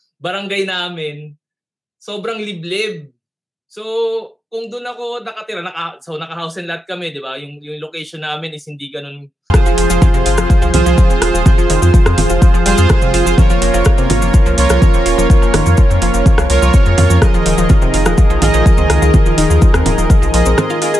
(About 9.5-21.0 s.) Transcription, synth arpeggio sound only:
X:1
M:4/4
L:1/16
Q:1/4=125
K:Fm
V:1 name="Synth arpeggio sound"
[F,F] [F,F] [F,F] [F,F] [Ff] [C,C] [Ff] [F,F] [F,F] [F,F] [F,F] [F,F] [F,F] [Cc] [Ff] [F,F] | [F,F] [F,F] [E,E] [F,F] [F,F] [Cc] [F,F] [F,F] [F,F] [F,F] [G,G] [Ff] [A,A] [C,C] [Ff] [F,F] | [F,F] [F,F] [F,F] [F,F] [Ff] [C,C] [Ff] [F,F] [F,F] [F,F] [F,F] [F,F] [F,F] [Cc] [Ff] [F,F] | [F,F] [F,F] [E,E] [F,F] [F,F] [Cc] [F,F] [F,F] [F,F] [F,F] [F,F] [F,F] [C,C] [A,A] [Ff] [F,F] |
[F,F] [F,F] [F,F] [F,F] [Ff] [C,C] [Ff] [F,F] [F,F] [F,F] [F,F] [F,F] [F,F] [Cc] [Ff] [F,F] | [F,F] [F,F] [E,E] [F,F] [F,F] [Cc] [F,F] [F,F] [F,F] [F,F] [F,F] [Cc] [Cc] [Ff] [Ff] [Aa] |]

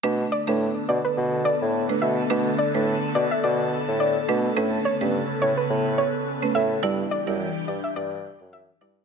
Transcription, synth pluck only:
X:1
M:4/4
L:1/16
Q:"Swing 16ths" 1/4=106
K:Bm
V:1 name="Synth pluck"
z2 d z3 d B z2 d z3 e z | z2 d z3 d e d3 z d3 z | z2 c z3 c B z2 c z3 e z | z2 d z3 d e d3 z e z d z |]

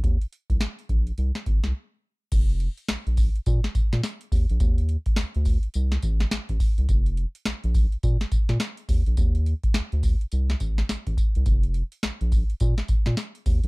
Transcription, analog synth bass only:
X:1
M:4/4
L:1/16
Q:"Swing 16ths" 1/4=105
K:Fmix
V:1 name="Analog synth bass" clef=bass
E,, z2 C,, z2 B,,,2 C,, z G,,, C,, z4 | F,,,3 z B,,, B,,,2 z B,, z B,, B,, z2 E,, B,,, | E,,3 z D,, D,,2 z C,,2 A,,,2 A,,, A,,, z C,, | F,,,3 z B,,, B,,,2 z B,, z B,, B,, z2 E,, B,,, |
E,,3 z D,, D,,2 z C,,2 A,,,2 A,,, A,,, z C,, | F,,,3 z B,,, B,,,2 z B,, z B,, B,, z2 E,, B,,, |]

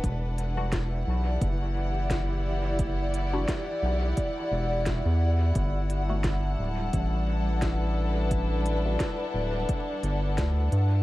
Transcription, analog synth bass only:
X:1
M:4/4
L:1/16
Q:"Swing 16ths" 1/4=87
K:Em
V:1 name="Analog synth bass" clef=bass
E,,,6 B,,,2 F,,,8- | F,,,4 z2 B,,,2 z2 E,,,3 E,,3 | G,,,6 D,,,2 A,,,8- | A,,,4 z2 D,,,2 z2 G,,,2 D,,2 G,,2 |]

